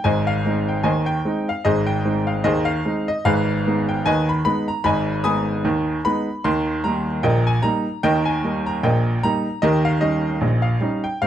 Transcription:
0.04 0.39 G#1 medium
0.04 0.39 G#2 medium
0.04 0.26 C5 medium
0.04 0.26 D#5 medium
0.04 0.27 G#5 medium
0.27 0.68 F5 medium
0.45 0.67 G#3 soft
0.45 0.68 C4 medium
0.45 0.68 D#4 medium
0.68 0.86 G5 medium
0.83 1.18 D#2 medium
0.83 1.19 D#3 medium
0.83 1.06 C5 medium
0.83 1.06 D#5 medium
0.83 1.07 G#5 medium
1.06 1.47 G5 medium
1.25 1.47 G#3 medium
1.25 1.47 C4 medium
1.25 1.48 D#4 medium
1.49 1.66 F5 medium
1.65 1.99 G#1 medium
1.65 1.99 G#2 medium
1.65 1.86 G#4 medium
1.65 1.87 C5 medium
1.65 1.87 D#5 loud
1.87 2.27 G5 loud
2.05 2.27 G#3 soft
2.05 2.27 C4 medium
2.05 2.27 D#4 medium
2.27 2.45 F5 medium
2.44 2.79 D#2 medium
2.44 2.79 D#3 medium
2.44 2.66 G#4 medium
2.44 2.66 C5 medium
2.44 2.67 D#5 loud
2.65 3.06 F5 loud
2.85 3.07 G#3 medium
2.85 3.07 C4 medium
2.85 3.08 D#4 medium
3.08 3.26 D#5 medium
3.25 3.59 G#1 medium
3.25 3.59 G#2 loud
3.25 3.84 G#4 medium
3.25 3.83 B4 medium
3.25 3.87 F5 loud
3.67 3.88 G#3 soft
3.67 3.88 B3 medium
3.67 3.88 D#4 medium
3.89 4.06 G5 medium
4.06 4.39 D#2 medium
4.06 4.39 D#3 medium
4.06 4.27 B4 medium
4.06 4.27 D#5 medium
4.06 4.27 G#5 loud
4.29 4.43 B5 medium
4.45 4.67 G#3 medium
4.45 4.68 B3 medium
4.45 4.68 D#4 medium
4.45 4.67 B5 loud
4.68 4.85 A#5 medium
4.84 5.19 G#1 medium
4.84 5.18 G#2 medium
4.84 5.22 D#5 medium
4.84 5.22 G#5 medium
4.84 5.23 B5 loud
5.24 5.46 G#3 medium
5.24 5.47 B3 medium
5.24 5.47 D#4 medium
5.24 6.00 G#5 medium
5.24 6.00 B5 medium
5.24 6.04 D#6 loud
5.65 5.98 D#2 medium
5.65 5.98 D#3 medium
6.05 6.27 G#3 medium
6.05 6.27 B3 medium
6.05 6.27 D#4 medium
6.05 6.44 B5 loud
6.44 6.78 D#2 medium
6.44 6.78 D#3 loud
6.44 6.84 C6 loud
6.84 7.06 G3 medium
6.84 7.07 A#3 medium
6.84 7.07 D#4 medium
6.84 7.24 A#5 loud
7.23 7.57 A#1 medium
7.23 7.57 A#2 medium
7.23 7.45 A#4 medium
7.23 7.45 D#5 medium
7.23 7.46 G5 loud
7.47 7.64 G#5 medium
7.62 7.85 G3 medium
7.62 7.85 A#3 medium
7.62 7.86 D#4 medium
7.62 8.03 A#5 loud
8.03 8.38 D#2 medium
8.03 8.37 D#3 loud
8.03 8.25 A#4 medium
8.03 8.24 D#5 medium
8.03 8.25 G5 loud
8.25 8.65 G#5 medium
8.44 8.66 G3 medium
8.44 8.66 A#3 medium
8.44 8.66 D#4 medium
8.66 8.84 A#5 medium
8.83 9.17 A#1 medium
8.83 9.17 A#2 medium
8.83 9.21 A#4 medium
8.83 9.21 D#5 medium
8.83 9.23 G5 medium
9.23 9.46 G3 medium
9.23 9.46 A#3 medium
9.23 9.46 D#4 medium
9.23 9.63 A#5 loud
9.62 9.97 D#2 medium
9.62 9.97 D#3 loud
9.62 9.84 G4 medium
9.62 9.84 A#4 medium
9.62 9.85 D#5 loud
9.85 10.03 F5 medium
10.01 10.24 G3 soft
10.01 10.24 C#4 medium
10.01 10.24 D#4 medium
10.01 10.64 D#5 medium
10.41 10.76 A#1 medium
10.41 10.76 A#2 medium
10.62 11.04 F5 medium
10.80 11.03 G3 medium
10.80 11.04 C#4 medium
10.80 11.04 D#4 medium
11.04 11.22 G5 medium
11.22 11.27 G#2 medium
11.22 11.27 C4 medium
11.22 11.27 F5 medium

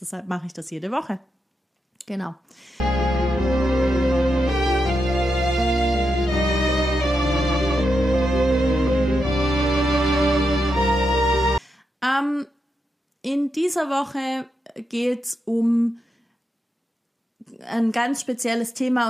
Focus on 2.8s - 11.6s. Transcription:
2.80 3.34 C2 soft
2.80 3.35 C2 medium
2.80 3.40 F3 medium
2.80 6.31 F3 medium
2.80 3.37 G#3 medium
2.80 3.34 A#3 medium
2.80 2.82 D4 soft
2.80 3.12 D4 soft
2.80 3.19 F4 soft
2.80 3.01 G#4 soft
2.80 3.39 G#4 medium
2.80 3.38 G#5 medium
3.01 3.31 G#4 soft
3.19 3.38 F4 soft
3.37 4.80 C2 medium
3.37 9.20 C2 medium
3.37 4.12 G3 medium
3.37 4.50 C4 medium
3.37 6.27 D4 medium
3.37 6.31 A#4 medium
3.37 4.47 C5 medium
3.55 3.85 D4 soft
3.73 4.03 A#4 soft
3.92 4.52 F4 soft
4.11 4.49 F3 medium
4.29 4.59 D4 soft
4.48 4.87 D3 medium
4.48 4.87 G4 medium
4.48 4.78 A#4 soft
4.48 4.86 G5 medium
4.66 4.96 F4 soft
4.85 6.27 C2 soft
4.85 5.59 F3 medium
4.85 6.31 F4 medium
4.85 6.32 F5 medium
5.04 5.33 D4 soft
5.22 5.51 A#4 soft
5.40 5.98 F4 soft
5.57 5.96 A#3 medium
5.76 6.05 D4 soft
5.95 6.30 G#3 medium
5.95 6.24 A#4 medium
6.13 6.31 F4 soft
6.29 7.74 C2 medium
6.29 11.58 D#3 medium
6.29 7.05 G3 medium
6.29 9.23 C4 medium
6.29 7.05 D#4 medium
6.29 9.23 C5 medium
6.29 7.02 D#5 medium
6.50 6.78 D#4 soft
6.68 6.97 C5 soft
6.87 7.45 G4 medium
7.03 7.78 F3 medium
7.03 7.79 D4 medium
7.03 7.78 D5 medium
7.23 7.52 D#3 soft
7.42 7.71 C5 soft
7.60 7.89 G4 soft
7.77 8.07 G2 soft
7.77 8.14 D#3 medium
7.77 9.27 C4 medium
7.77 9.24 C5 medium
7.96 8.25 D#4 soft
8.13 8.52 F3 medium
8.13 8.44 C5 medium
8.33 8.91 G4 soft
8.50 8.88 D#3 medium
8.71 8.99 D#4 soft
8.87 9.24 G#3 medium
8.87 9.17 C5 soft
9.08 9.25 G4 medium
9.23 11.58 C2 medium
9.23 10.72 C2 medium
9.23 10.76 G3 medium
9.23 11.58 D4 medium
9.23 10.76 D4 loud
9.23 11.58 A#4 medium
9.23 10.72 D5 medium
9.43 9.72 D4 soft
9.62 9.91 A#4 soft
9.82 10.42 G4 medium
10.19 10.49 D4 soft
10.39 10.69 A#4 soft
10.58 10.88 G4 medium
10.75 11.58 C2 soft
10.75 11.15 F3 medium
10.75 11.58 A#4 loud
10.75 11.58 A#5 medium
10.96 11.25 D4 soft
11.14 11.58 G3 medium
11.14 11.44 A#4 medium
11.32 11.58 G4 soft

